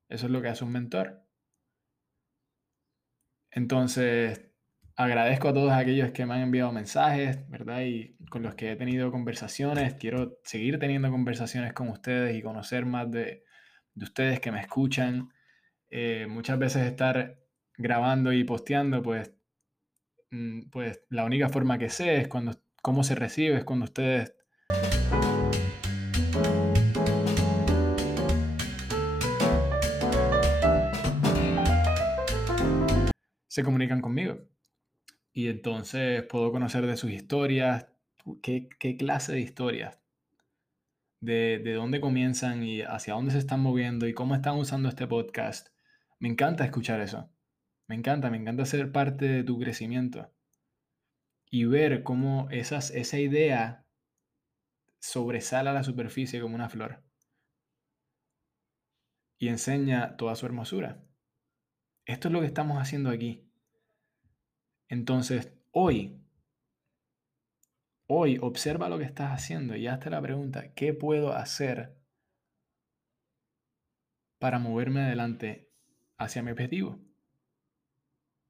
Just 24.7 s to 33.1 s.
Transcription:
Already playing: upright bass F#2, grand piano D5
24.72 snare
24.82 snare
24.91 upright bass B1, hi-hat pedal, ride
25.11 grand piano D3 F#3 G#3 B3 B4
25.22 upright bass G#2, snare, ride
25.41 kick
25.53 upright bass F#2, hi-hat pedal, ride
25.73 muted upright bass stroke
25.83 upright bass G2, ride
26.14 upright bass E2, hi-hat pedal, ride
26.33 grand piano E3 G#3 A3 C#4, ride
26.44 upright bass F#2, ride
26.75 upright bass A2, hi-hat pedal, ride
26.95 grand piano E3 G#3 A3 C#4, muted upright bass stroke, ride
27.06 upright bass G#2, ride
27.26 snare
27.37 upright bass F#2, grand piano E3 G#3 A3 C#4, hi-hat pedal, ride
27.67 upright bass E2, grand piano F#3 G3 B3 D4, ride
27.97 upright bass D2, hi-hat pedal, ride
28.17 grand piano F3 G3 A#3 C#4, ride
28.29 upright bass D#2, ride
28.59 upright bass C2, hi-hat pedal, ride
28.79 ride
28.90 upright bass D2, grand piano A4, ride
29.21 upright bass B1, grand piano B4, hi-hat pedal, ride
29.40 grand piano E3 F#3 A3 B3 C#5, snare, ride
29.52 upright bass C#2
29.71 grand piano D5
29.82 upright bass D2, hi-hat pedal, ride
30.01 grand piano D3 F#3 A3 B3, ride
30.12 upright bass B1, grand piano C#5, ride
30.32 grand piano D5
30.43 upright bass D2, snare, hi-hat pedal, ride
30.62 grand piano E3 G3 A#3 D4 E5, kick, ride
30.75 upright bass C2
30.93 snare
31.04 upright bass C3, hi-hat pedal, mid tom
31.23 grand piano F2 E3 G3 A3 D4, snare
31.35 upright bass F2, kick, crash
31.55 grand piano G5, muted upright bass stroke
31.65 upright bass E2, grand piano F5, hi-hat pedal, ride
31.84 grand piano D#5, ride
31.96 upright bass C2, grand piano E5, ride
32.18 grand piano C5
32.27 upright bass A1, hi-hat pedal, ride
32.32 grand piano A4
32.47 grand piano F4, ride
32.58 upright bass F1, grand piano D#3 G3 A3 C4, ride
32.64 grand piano D#4
32.81 grand piano E4
32.88 upright bass G1, hi-hat pedal, ride
32.95 grand piano F4
33.07 ride

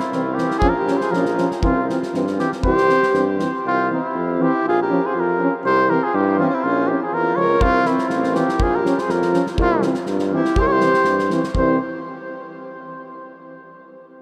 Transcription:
Already playing: alto saxophone C4, cornet E4
0.12 tuba C2, euphonium E3, french horn C4, snare
0.34 euphonium E3, alto saxophone E4, cornet G4
0.38 french horn C4, snare
0.51 snare
0.58 euphonium F3, french horn C#4, alto saxophone F4, cornet G#4, kick
0.63 tuba A#1
0.69 cornet A#4
0.79 alto saxophone G4
0.85 euphonium F3, french horn C#4, snare
0.97 cornet C5, snare
1.02 alto saxophone G#4
1.10 euphonium F3, cornet A#4, snare
1.14 tuba A#1, french horn C#4, alto saxophone F4
1.25 snare
1.37 euphonium F3, french horn C#4, snare
1.51 snare
1.62 tuba C2, euphonium E3, alto saxophone C4, french horn C4, cornet F4, kick
1.88 euphonium E3, french horn C4, snare
2.03 snare
2.13 tuba G2, euphonium E3, french horn C4, snare
2.27 snare
2.37 euphonium E3, french horn C4, alto saxophone E4, cornet G4, snare
2.52 snare
2.61 tuba C2, euphonium E3, french horn C4, alto saxophone G4, cornet C5, kick
2.78 snare
2.86 euphonium E3, french horn C4, snare
3.03 snare
3.13 tuba G2, euphonium E3, french horn C4, snare
3.39 euphonium E3, french horn C4, snare
3.65 tuba C2, alto saxophone C4, cornet F4
3.89 euphonium E3, french horn C4, alto saxophone C4
3.94 cornet E4
4.15 tuba F2
4.38 euphonium E3, french horn C4, cornet G4
4.42 alto saxophone E4
4.65 tuba A#1, alto saxophone F4, cornet G#4
4.82 alto saxophone G4, cornet A#4
4.90 euphonium F3, french horn C#4
5.06 alto saxophone G#4, cornet C5
5.14 tuba F2, alto saxophone F4
5.20 cornet A#4
5.38 euphonium F3, french horn C#4
5.64 tuba C2, alto saxophone G4, cornet C5
5.88 euphonium E3, french horn C4, alto saxophone G4, cornet A#4
6.03 alto saxophone F4, cornet G#4
6.14 tuba G2, alto saxophone E4, cornet G4
6.38 euphonium E3, french horn C4, alto saxophone C#4, cornet F4
6.43 alto saxophone E4, cornet F4 G4
6.50 alto saxophone C#4
6.54 alto saxophone C4, cornet E4
6.63 tuba A#1, alto saxophone C#4, cornet F4
6.86 euphonium F3, french horn C#4, cornet G4
6.90 alto saxophone E4
7.02 alto saxophone F4, cornet G#4
7.13 tuba E2, cornet A#4
7.17 alto saxophone F4
7.35 tuba C#2, euphonium F3, cornet C#5
7.39 french horn C#4, alto saxophone A#4
7.60 tuba C2, alto saxophone C4, cornet F4, kick
7.85 euphonium E3, french horn C4, alto saxophone C4, cornet E4, snare
7.99 snare
8.08 tuba A1, alto saxophone C4, cornet F4, snare
8.24 snare
8.33 euphonium E3, cornet G4, snare
8.37 french horn C4, alto saxophone E4
8.49 snare
8.59 tuba A#1, cornet G#4, kick
8.63 alto saxophone F4
8.75 alto saxophone G4, cornet A#4
8.83 euphonium F3, french horn C#4, snare
8.98 alto saxophone G#4, cornet C5, snare
9.08 tuba F2, cornet A#4, snare
9.13 alto saxophone F4
9.22 snare
9.32 euphonium F3, french horn C#4, snare
9.47 snare
9.58 tuba C2, alto saxophone C4, cornet F4, kick
9.80 euphonium E3, french horn C4, snare
9.94 snare
10.06 tuba G2, snare
10.19 snare
10.31 euphonium E3, french horn C4, alto saxophone E4, cornet G4
10.45 snare
10.56 tuba C2, alto saxophone G4, cornet C5, kick
10.62 alto saxophone A#4
10.67 alto saxophone G4, cornet C#5
10.72 cornet C5
10.80 euphonium E3, french horn C4, snare
10.94 snare
11.04 tuba G2, snare
11.19 snare
11.30 euphonium E3, french horn C4, snare
11.44 snare
11.55 tuba C2, euphonium E3, alto saxophone G3, french horn C4, cornet C5, kick

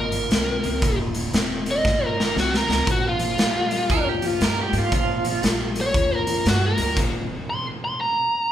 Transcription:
Already playing: upright bass G#1
0.00 lead electric guitar A#4
0.12 clean electric guitar D#2 A#2, closed hi-hat
0.31 upright bass C2, clean electric guitar D#2 C3, snare, closed hi-hat
0.64 upright bass C#2, clean electric guitar D#2 C3, closed hi-hat
0.82 upright bass D#1, clean electric guitar D#2 A#2, kick, closed hi-hat
1.14 clean electric guitar D#2 A#2, closed hi-hat
1.33 upright bass D#1, clean electric guitar D#2 C3, snare, closed hi-hat
1.66 clean electric guitar D#2 C3, closed hi-hat
1.71 lead electric guitar D#5
1.84 upright bass G#1, clean electric guitar D#2 A#2, kick, snare
2.05 lead electric guitar A#4
2.17 clean electric guitar D#2 A#2, snare
2.36 upright bass C2, clean electric guitar D#2 C3, snare
2.40 lead electric guitar F#4
2.54 lead electric guitar A#4, snare
2.67 upright bass C#2, clean electric guitar D#2 C3, snare
2.87 upright bass A#1, clean electric guitar A#2 F3, kick, closed hi-hat
2.91 lead electric guitar F#4
3.09 lead electric guitar F4
3.19 clean electric guitar A#2 F3, closed hi-hat
3.38 upright bass A#1, clean electric guitar A#2 G3, snare, closed hi-hat
3.71 clean electric guitar A#2 G3, closed hi-hat
3.90 upright bass D#2, clean electric guitar A#2 F3 A#4, kick, closed hi-hat
4.09 clean electric guitar G4
4.22 clean electric guitar A#2 F3, closed hi-hat
4.27 clean electric guitar F4
4.40 upright bass G2, clean electric guitar A#2 G3 A#4, snare, closed hi-hat
4.61 clean electric guitar G4
4.72 upright bass G#2, clean electric guitar A#2 G3, closed hi-hat
4.78 clean electric guitar F4
4.92 upright bass A#1, clean electric guitar A#2 F3 F4, kick, closed hi-hat
5.24 clean electric guitar A#2 F3, closed hi-hat
5.42 upright bass A#1, clean electric guitar A#2 G3, snare, closed hi-hat
5.75 clean electric guitar A#2 G3, closed hi-hat
5.81 lead electric guitar C#5
5.94 upright bass D#2, clean electric guitar A#2 F3, kick, closed hi-hat
6.15 lead electric guitar A#4
6.27 clean electric guitar A#2 F3, closed hi-hat
6.46 upright bass G2, clean electric guitar A#2 G3, lead electric guitar F#4, snare, closed hi-hat
6.66 lead electric guitar A#4
6.77 upright bass D2, clean electric guitar A#2 G3, closed hi-hat
6.96 upright bass D#1, clean electric guitar D#2 A#2, kick, closed hi-hat, crash
7.50 lead electric guitar C6
7.85 lead electric guitar C6
8.01 lead electric guitar A#5

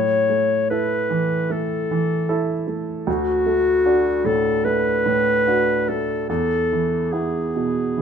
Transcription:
Already playing: grand piano A2, clarinet C#5
0.29 grand piano A3
0.70 grand piano E4 A4, clarinet B4
1.10 grand piano E3
1.50 grand piano A3, clarinet A4
1.91 grand piano E3
2.29 grand piano E4 A4
2.67 grand piano A3
3.07 grand piano D2, clarinet F#4
3.46 grand piano A3
3.85 grand piano D4 F#4
4.25 grand piano A2, clarinet A4
4.65 grand piano A3, clarinet B4
5.06 grand piano A2
5.47 grand piano D4 F#4
5.89 grand piano A3, clarinet A4
6.29 grand piano E2, clarinet A4
6.72 grand piano E3
7.12 grand piano B3 E4, clarinet G#4
7.56 grand piano B2
7.97 grand piano E3

